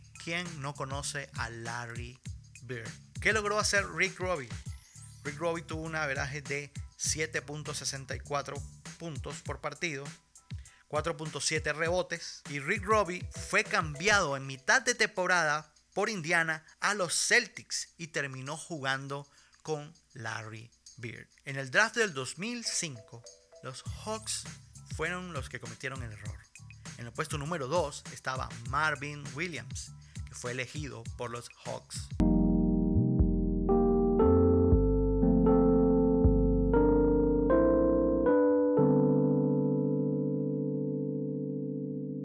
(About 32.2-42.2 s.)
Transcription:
32.20 32.95 F1 loud
32.20 34.68 F3 medium
32.20 34.67 G3 medium
32.20 33.71 A#3 medium
32.20 34.68 D#4 medium
32.20 33.69 G4 medium
32.94 33.18 C3 loud
33.19 34.23 F1 loud
33.69 34.18 A#3 medium
33.69 34.22 G4 medium
34.19 34.69 F2 medium
34.19 35.22 C4 medium
34.19 35.43 A4 medium
34.72 36.20 G1 loud
35.22 35.90 F3 medium
35.22 35.90 A3 soft
35.22 35.90 A#3 soft
35.22 35.47 C4 medium
35.46 36.71 C4 medium
35.46 36.78 A4 medium
36.24 37.53 G1 loud
36.74 37.48 D4 medium
36.74 37.53 A#4 loud
37.50 38.24 A1 medium
37.50 38.24 E4 medium
37.50 38.29 C5 loud
38.26 38.75 D4 medium
38.26 38.79 B4 loud
38.77 42.24 D3 medium
38.77 42.24 G3 soft
38.77 42.24 B3 soft
38.77 41.80 C4 medium
38.77 41.79 A4 medium

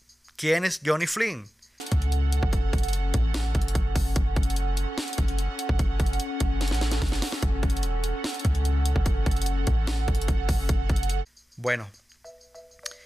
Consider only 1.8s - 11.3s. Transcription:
1.80 10.65 C#4 medium
1.80 4.13 A4 medium
1.80 4.13 F#5 medium
1.80 closed hi-hat medium
1.86 closed hi-hat medium
1.92 2.41 C#2 loud
1.92 kick medium
1.92 closed hi-hat medium
2.02 closed hi-hat soft
2.12 closed hi-hat medium
2.32 closed hi-hat medium
2.43 2.72 F#1 loud
2.43 kick medium
2.53 kick loud
2.53 closed hi-hat medium
2.73 3.12 F#1 loud
2.73 kick medium
2.73 closed hi-hat soft
2.78 closed hi-hat medium
2.83 closed hi-hat medium
2.88 closed hi-hat medium
2.93 closed hi-hat medium
3.14 3.53 A1 loud
3.14 kick medium
3.14 closed hi-hat medium
3.34 snare loud
3.34 closed hi-hat medium
3.55 3.74 F#1 loud
3.55 kick medium
3.55 closed hi-hat soft
3.62 closed hi-hat medium
3.68 closed hi-hat medium
3.75 3.95 F#1 loud
3.75 kick loud
3.75 closed hi-hat medium
3.95 4.15 F#1 loud
3.95 kick medium
3.95 open hi-hat medium
4.16 4.36 F#1 loud
4.16 11.25 A4 medium
4.16 7.39 F#5 medium
4.16 kick loud
4.16 closed hi-hat medium
4.36 4.85 F#1 loud
4.36 kick medium
4.36 closed hi-hat soft
4.43 closed hi-hat medium
4.50 closed hi-hat medium
4.56 closed hi-hat medium
4.77 closed hi-hat medium
4.98 snare loud
4.98 closed hi-hat soft
5.03 closed hi-hat medium
5.08 closed hi-hat medium
5.13 closed hi-hat medium
5.18 5.47 F#1 loud
5.18 kick medium
5.18 closed hi-hat medium
5.28 closed hi-hat soft
5.39 closed hi-hat medium
5.59 closed hi-hat medium
5.69 5.79 F#1 loud
5.69 kick medium
5.79 5.99 F#1 loud
5.79 kick loud
5.79 closed hi-hat medium
6.00 6.19 F#1 loud
6.00 kick medium
6.00 closed hi-hat medium
6.06 closed hi-hat medium
6.13 closed hi-hat soft
6.20 closed hi-hat medium
6.40 6.73 F#1 loud
6.40 kick medium
6.40 closed hi-hat medium
6.61 snare medium
6.61 closed hi-hat medium
6.68 7.00 A1 loud
6.68 snare medium
6.68 closed hi-hat medium
6.74 closed hi-hat medium
6.81 snare medium
6.81 closed hi-hat soft
6.92 snare medium
6.92 closed hi-hat medium
7.02 7.21 F#1 loud
7.02 kick loud
7.02 snare medium
7.02 closed hi-hat medium
7.09 snare medium
7.09 closed hi-hat medium
7.15 closed hi-hat medium
7.22 snare loud
7.22 open hi-hat medium
7.32 snare medium
7.42 7.62 F#1 loud
7.42 11.25 F#5 medium
7.42 kick loud
7.42 closed hi-hat medium
7.63 7.85 F#1 loud
7.63 kick medium
7.63 closed hi-hat soft
7.70 closed hi-hat medium
7.77 closed hi-hat medium
7.83 8.12 E1 loud
7.83 closed hi-hat medium
8.04 closed hi-hat medium
8.24 snare loud
8.24 closed hi-hat soft
8.29 closed hi-hat medium
8.34 closed hi-hat medium
8.39 closed hi-hat medium
8.45 8.94 C#2 loud
8.45 kick medium
8.45 closed hi-hat medium
8.55 closed hi-hat soft
8.65 closed hi-hat medium
8.85 closed hi-hat medium
8.96 9.25 F#1 loud
8.96 kick medium
9.06 kick loud
9.06 closed hi-hat medium
9.26 9.65 F#1 loud
9.26 kick medium
9.26 closed hi-hat soft
9.31 closed hi-hat medium
9.36 closed hi-hat medium
9.42 closed hi-hat medium
9.46 closed hi-hat medium
9.67 10.06 A1 loud
9.67 kick medium
9.67 closed hi-hat medium
9.87 snare loud
9.87 closed hi-hat medium
10.08 10.27 F#1 loud
10.08 kick medium
10.08 closed hi-hat soft
10.15 closed hi-hat medium
10.22 closed hi-hat medium
10.28 10.48 F#1 loud
10.28 kick loud
10.28 closed hi-hat medium
10.49 10.68 F#1 loud
10.49 kick medium
10.49 open hi-hat medium
10.69 10.89 F#1 loud
10.69 11.25 C#4 medium
10.69 kick loud
10.69 closed hi-hat medium
10.90 11.25 F#1 loud
10.90 kick medium
10.90 closed hi-hat soft
10.96 closed hi-hat medium
11.03 closed hi-hat medium
11.09 closed hi-hat medium

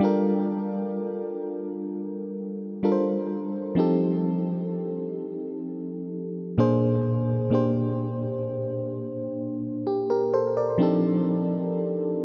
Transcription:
0.00 2.78 G3 medium
0.00 2.79 D4 medium
0.00 2.80 F4 medium
0.00 2.80 A4 medium
0.05 2.81 A#4 medium
2.83 3.77 G3 medium
2.83 3.77 D4 medium
2.83 3.78 F4 medium
2.83 3.78 A4 medium
2.83 2.91 A#4 medium
2.92 3.81 C5 medium
3.75 6.53 F3 medium
3.75 6.54 C4 medium
3.75 6.55 D#4 medium
3.75 6.55 G4 medium
3.80 6.56 A4 medium
6.58 7.49 A#2 medium
6.58 7.50 A#3 medium
6.58 7.51 D4 medium
6.58 7.53 G#4 medium
6.58 7.53 C5 medium
7.50 10.75 A#2 medium
7.50 10.76 A#3 medium
7.50 10.76 D4 medium
7.50 9.37 G4 medium
7.55 9.37 C5 medium
9.87 10.09 G4 medium
10.10 10.33 G4 medium
10.10 10.32 A#4 medium
10.34 10.56 A4 medium
10.34 10.56 C5 medium
10.57 11.02 A#4 medium
10.57 11.01 D5 medium
10.78 12.24 F3 medium
10.78 12.24 C4 medium
10.78 12.24 D4 medium
10.78 12.24 D#4 medium
10.78 12.24 G4 medium
10.83 12.24 A4 medium

